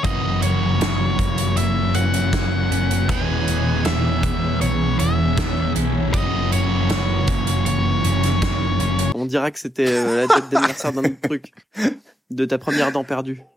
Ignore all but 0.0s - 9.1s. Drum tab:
HH |x-x-x-xxx-xxx-xx|x-x-x-x-x-x-x-x-|x-x-x-xxx-xxx-xx|
SD |----o-------o---|----o-------o---|----o------oo---|
BD |o-----o-----o---|o-----o-----o---|o-----o-----o---|